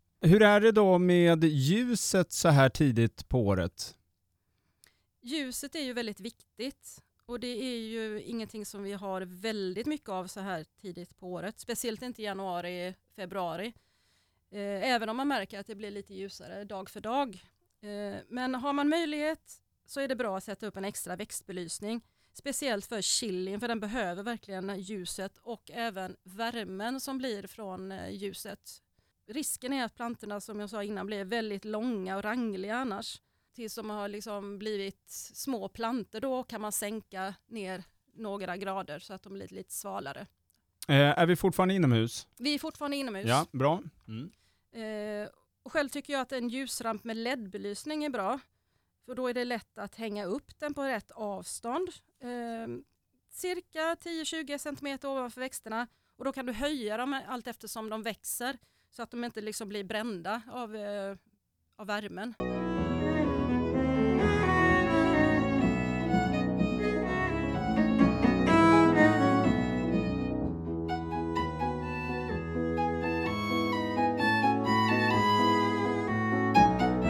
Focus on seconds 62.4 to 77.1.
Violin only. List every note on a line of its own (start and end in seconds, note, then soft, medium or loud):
62.40 62.52 D#5 medium
62.77 63.26 C#5 medium
63.24 63.72 B4 medium
63.70 63.96 C5 medium
63.94 64.20 A4 medium
64.19 64.64 B4 medium
64.65 65.63 C#5 medium
65.61 66.08 E5 medium
66.09 66.31 F#5 medium
66.33 66.41 D#5 medium
66.58 66.80 D#5 medium
66.83 66.91 D#5 medium
67.06 67.55 E5 medium
67.54 67.78 F#5 medium
67.77 68.02 C#5 medium
68.01 68.48 D#5 medium
68.49 68.57 E5 medium
68.71 68.79 G#5 medium
68.95 69.45 F#5 medium
69.43 69.91 E5 medium
69.92 70.20 D#5 soft
70.89 70.97 F#5 medium
71.11 71.19 G#5 medium
71.35 71.43 B5 medium
71.60 71.68 G#5 medium
71.83 72.30 A5 medium
72.77 72.85 G#5 medium
73.02 73.28 A5 medium
73.26 73.73 C#6 medium
73.72 73.96 B5 medium
73.97 74.05 G#5 medium
74.19 74.42 A5 loud
74.43 74.51 G#5 medium
74.65 74.89 B5 medium
74.88 75.12 A5 loud
75.11 75.83 B5 loud
76.54 76.62 G#5 loud
76.79 76.87 F#5 medium
77.03 77.09 E5 medium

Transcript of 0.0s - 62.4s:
Hur är det då med ljuset så här tidigt på året? Ljuset är ju väldigt viktigt och det är ju ingenting som vi har väldigt mycket av så här tidigt på året. Speciellt inte januari, februari. Eh, även om man märker att det blir lite ljusare dag för dag. Eh, men har man möjlighet så är det bra att sätta upp en extra växtbelysning Speciellt för chilin för den behöver verkligen ljuset och även värmen som blir från eh, ljuset. Risken är att plantorna som jag sa innan blir väldigt långa och rangliga annars. Tills de har liksom blivit små plantor då kan man sänka ner några grader så att de blir lite svalare. Eh, är vi fortfarande inomhus? Vi är fortfarande inomhus. Ja, bra. Mm. Eh, och själv tycker jag att en ljusramp med LED-belysning är bra. För då är det lätt att hänga upp den på rätt avstånd. Eh, cirka 10-20 cm ovanför växterna. Och då kan du höja dem allt eftersom de växer. Så att de inte liksom blir brända av, eh, av värmen.